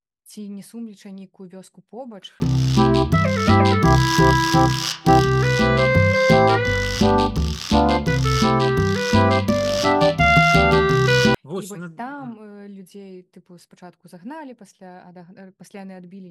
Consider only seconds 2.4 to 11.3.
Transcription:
2.41 upright bass C2, high conga, low conga, long guiro
2.77 accordion C4 E4 G4, high conga, short guiro
2.94 short guiro
3.12 upright bass G2, clarinet E5, high conga, low conga, long guiro
3.25 clarinet C5
3.37 clarinet A4
3.47 upright bass G2, accordion C4 E4 G4, clarinet E5, high conga, short guiro
3.60 clarinet C5
3.65 short guiro
3.72 clarinet A4
3.83 upright bass C2, accordion C4 E4 G4, clarinet E4, low conga, long guiro
4.18 upright bass C2, accordion C4 E4 G4, low conga, long guiro
4.53 upright bass C2, accordion C4 E4 G4, low conga, long guiro
5.06 upright bass C2, accordion C4 E4 G4, clarinet G4, low conga, long guiro
5.24 upright bass C2, high conga, long guiro
5.43 clarinet B4
5.59 upright bass C2, accordion C4 E4 G4, high conga, short guiro
5.77 clarinet C5, short guiro
5.94 upright bass G2, high conga, low conga, long guiro
6.13 clarinet C5
6.30 upright bass A1, accordion C4 E4 G4, high conga, low conga, short guiro
6.48 clarinet B4, short guiro
6.65 upright bass G1, high conga, long guiro
7.01 upright bass G1, accordion B3 D4 G4, high conga, short guiro
7.18 short guiro
7.36 upright bass D2, high conga, low conga, long guiro
7.71 upright bass D2, accordion B3 D4 F4, high conga, short guiro
7.89 clarinet C5, short guiro
8.06 upright bass C2, clarinet B4, high conga, low conga, long guiro
8.25 clarinet A4
8.42 upright bass C2, accordion C4 E4 G4, high conga, short guiro
8.60 clarinet G4, short guiro
8.77 upright bass G2, high conga, low conga, long guiro
8.96 clarinet B4
9.13 upright bass G2, accordion C4 E4 G4, high conga, short guiro
9.31 clarinet C5, short guiro
9.48 upright bass G1, clarinet D5, high conga, long guiro
9.83 upright bass G1, accordion B3 D4 G4, clarinet E5, short guiro
10.01 clarinet D5, low conga, short guiro
10.18 upright bass D2, clarinet F5, low conga, long guiro
10.37 low conga
10.54 upright bass D2, accordion B3 D4 G4, low conga, short guiro
10.71 clarinet G4, low conga, short guiro
10.89 upright bass C2, high conga, low conga, long guiro
11.07 clarinet B4
11.25 upright bass C2, accordion C4 E4 G4, high conga, short guiro

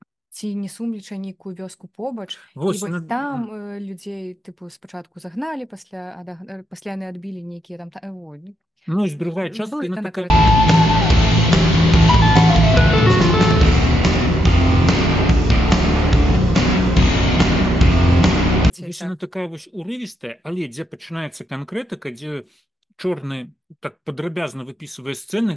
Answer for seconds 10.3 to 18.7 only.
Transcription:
Already playing: fingered electric bass A1, overdriven electric guitar A2
10.30 overdriven electric guitar E3 A3, lead electric guitar A5
10.47 overdriven electric guitar A2 E3, distorted electric guitar A3, kick, crash
10.67 fingered electric bass A1, overdriven electric guitar A2 E3, distorted electric guitar A3, snare, crash
10.88 fingered electric bass A1, overdriven electric guitar A2 E3, distorted electric guitar A3, crash
11.01 snare
11.10 fingered electric bass A1, overdriven electric guitar A2 E3 A3, kick, crash
11.30 fingered electric bass A1, overdriven electric guitar A2 E3, distorted electric guitar A3, crash
11.52 fingered electric bass E1, overdriven electric guitar A2 E3, distorted electric guitar A3, snare, crash
11.73 fingered electric bass E1, overdriven electric guitar A2 E3, distorted electric guitar A3, crash
11.94 fingered electric bass A1, overdriven electric guitar A2 E3 A3, kick, crash
12.09 lead electric guitar B5
12.14 fingered electric bass A1, overdriven electric guitar A2 E3, distorted electric guitar A3, kick, crash
12.22 lead electric guitar A5
12.26 snare
12.35 fingered electric bass A1, overdriven electric guitar A2 E3, distorted electric guitar A3, lead electric guitar F#5, snare, crash
12.49 lead electric guitar F5
12.56 fingered electric bass A1, overdriven electric guitar A2 E3, distorted electric guitar A3, kick, crash
12.63 lead electric guitar E5
12.68 snare
12.77 fingered electric bass E2, overdriven electric guitar A2 E3 A3, lead electric guitar B4, kick, high tom
12.88 high tom
12.93 lead electric guitar A4
12.98 fingered electric bass A1, overdriven electric guitar A2 E3, distorted electric guitar A3, mid tom
13.07 lead electric guitar F#4, snare
13.19 fingered electric bass A1, overdriven electric guitar A2 E3, distorted electric guitar A3, lead electric guitar F4, snare
13.29 mid tom
13.34 lead electric guitar A4
13.40 fingered electric bass A1, overdriven electric guitar A2 E3, distorted electric guitar A3, snare
13.51 floor tom
13.61 fingered electric bass B0, overdriven electric guitar B1 F#2 B2, kick, crash
14.02 fingered electric bass E1, overdriven electric guitar E2 B2 E3, snare, open hi-hat
14.25 fingered electric bass B0, overdriven electric guitar B1 F#2
14.45 fingered electric bass F1, overdriven electric guitar F2 C3 F3, kick, open hi-hat
14.87 fingered electric bass B0, overdriven electric guitar B1 F#2 B2, snare, open hi-hat
15.29 muted fingered electric bass stroke, muted overdriven electric guitar stroke, kick, open hi-hat
15.50 fingered electric bass D1, overdriven electric guitar D2 A2 D3, kick
15.71 snare, open hi-hat
16.13 kick, open hi-hat
16.34 fingered electric bass B0, overdriven electric guitar B1 F#2
16.55 fingered electric bass B0, overdriven electric guitar B1 F#2 B2, snare, open hi-hat
16.76 fingered electric bass B0, overdriven electric guitar B1 F#2
16.96 fingered electric bass B0, overdriven electric guitar B1 F#2 B2, kick, crash
17.39 fingered electric bass E1, overdriven electric guitar E2 B2 E3, snare, open hi-hat
17.59 fingered electric bass B0, overdriven electric guitar B1 F#2
17.81 fingered electric bass F1, overdriven electric guitar F2 C3 F3, kick, open hi-hat
18.22 fingered electric bass B0, overdriven electric guitar B1 F#2 B2, snare, open hi-hat
18.65 fingered electric bass A1, overdriven electric guitar A2 E3 A3, kick, open hi-hat

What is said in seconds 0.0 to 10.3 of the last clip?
ці не сумліча нейкую вёску побач вось, на... там э, людзей тыпу спачатку загналі пасля пасля яны адбілі нейкія там та... Ну, другая частка такая,